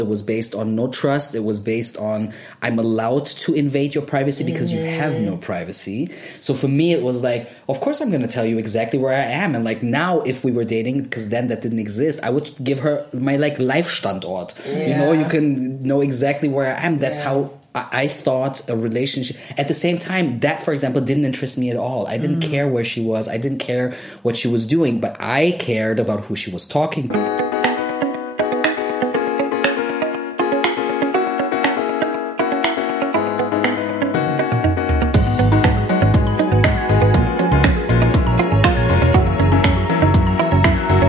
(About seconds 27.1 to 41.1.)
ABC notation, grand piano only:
X:1
M:4/4
L:1/16
Q:1/4=120
K:G#m
V:1 name="Grand piano"
[B,DFG]2 z [B,DFG]2 [B,DFB]4 z [B,DFG]2 z [B,DFG]2 z | [A,C^EG]2 z [A,CEG]2 [A,CEA]4 z [A,CEG]2 z [A,CEG]2 z | [A,CEF]2 z [A,CEF]2 [A,CEG]4 z [A,CEF]2 z [A,CEF]2 z | [G,,B,DEG]2 z [G,,B,DEG]2 [G,,B,DEB]3 [A,CDF]2 [A,CDF]2 z [A,CDF]2 z |
[G,B,DF]2 z [G,B,DF]2 z [G,B,DF]2 [G,B,DG]3 z [G,B,DF]2 [G,B,DG]2 | [G,A,C^E]2 z [G,A,CE]2 z [G,A,CE]2 [G,A,C=E]3 z [G,A,C^E]2 [G,A,CE]2 | [F,A,CE]2 z [F,A,CE]2 z [F,A,CE]2 [F,A,CE]3 z [F,A,CE]2 [F,A,CE]2 |]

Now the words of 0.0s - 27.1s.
It was based on no trust. It was based on I'm allowed to invade your privacy because you have no mm-hmm. privacy. So for me it was like of course I'm going to tell you exactly where I am. And like now if we were dating because then that didn't exist I would give her my like life standort. You know you can know exactly where I am. That's Yeah. how I, thought a relationship at the same time that for example didn't interest me at all. I didn't mm. care where she was. I didn't care what she was doing but I cared about who she was talking